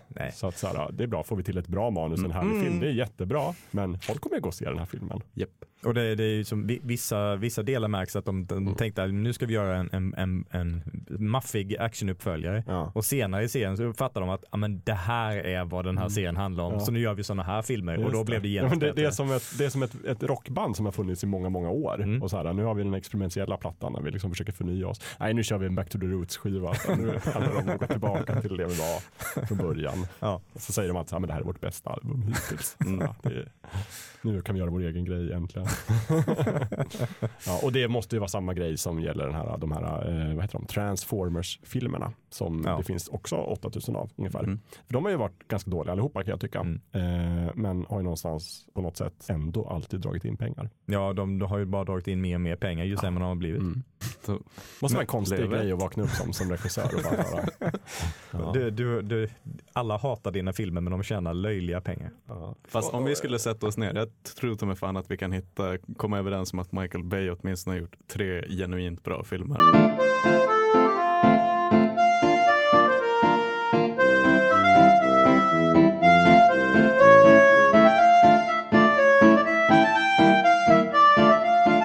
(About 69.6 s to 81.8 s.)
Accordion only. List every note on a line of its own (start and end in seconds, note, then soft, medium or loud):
69.98 70.45 C5 medium
70.47 70.86 A4 medium
70.85 70.98 G4 medium
70.96 71.68 F4 medium
71.97 72.49 F5 medium
72.47 72.86 D5 medium
72.87 72.99 C5 medium
73.00 73.72 A#4 medium
73.98 74.51 C5 medium
74.50 74.62 E5 medium
74.63 74.98 F5 medium
75.01 75.72 E5 medium
76.02 76.47 F5 loud
76.49 77.01 C5 medium
76.99 77.71 C#5 loud
77.73 77.87 E5 medium
77.85 77.99 G5 medium
77.97 78.49 F5 medium
78.48 78.59 E5 medium
78.74 78.99 D5 medium
78.97 79.36 C#5 medium
79.36 79.41 D5 medium
79.46 79.69 E5 medium
79.70 79.83 G5 medium
79.84 79.96 A5 medium
79.95 80.40 G5 medium
80.44 80.70 F5 medium
80.70 80.80 E5 medium
80.93 81.31 D5 medium
81.30 81.42 E5 medium
81.43 81.67 F5 medium
81.68 81.80 F5 medium
81.80 81.85 A5 medium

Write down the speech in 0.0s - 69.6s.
Nej. Så att så här, det är bra, får vi till ett bra manus, en härlig Mm. film, det är jättebra. Men folk kommer ju gå och se den här filmen. Japp. Och det, det är ju som vi- vissa, vissa delar märks att de, de tänkte att nu ska vi göra en, en, en, en maffig actionuppföljare. Ja. Och senare i serien så uppfattar de att men det här är vad den här serien handlar om. Mm. Ja. Så nu gör vi sådana här filmer och Just då blev det genast det, det är som, ett, det är som ett, ett rockband som har funnits i många, många år. Mm. Och så här, nu har vi den experimentella plattan när vi liksom försöker förnya oss. Nej, nu kör vi en Back to the Roots skiva. Så nu handlar det om att gå tillbaka till det vi var från början. Ja. Och så säger de att men det här är vårt bästa album hittills. Mm. Det är, nu kan vi göra vår egen grej äntligen. ja, och det måste ju vara samma grej som gäller den här, de här eh, vad heter de? Transformers-filmerna. Som Ja. det finns också 8000 av ungefär. Mm. För de har ju varit ganska dåliga allihopa kan jag tycka. Mm. Eh, men har ju någonstans på något sätt ändå alltid dragit in pengar. Ja, de, de har ju bara dragit in mer och mer pengar ju sämre de har blivit. Mm. Så, Måste vara en konstig lever. grej att vakna upp som, som regissör och bara höra. Ja. Du, du, du, alla hatar dina filmer men de tjänar löjliga pengar. Ja. Fast om vi skulle sätta oss ner, jag tror ta mig fan att vi kan hitta, komma överens om att Michael Bay åtminstone har gjort tre genuint bra filmer.